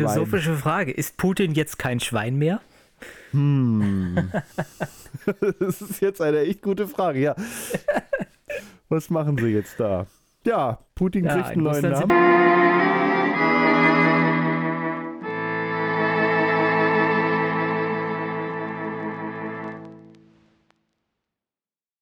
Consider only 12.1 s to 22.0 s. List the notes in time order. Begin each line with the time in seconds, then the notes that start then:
Already playing: D2 F3 B3 F4
12.55 C4
12.79 G4
13.36 E2 E3 D4 G#4
15.24 A2 E3 C4 A4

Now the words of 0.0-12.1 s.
Philosophische Frage. Ist Putin jetzt kein Schwein mehr? Hm. das ist jetzt eine echt gute Frage, ja. Was machen sie jetzt da? Ja, Putin Ja, kriegt einen in neuen Russland sind Namen.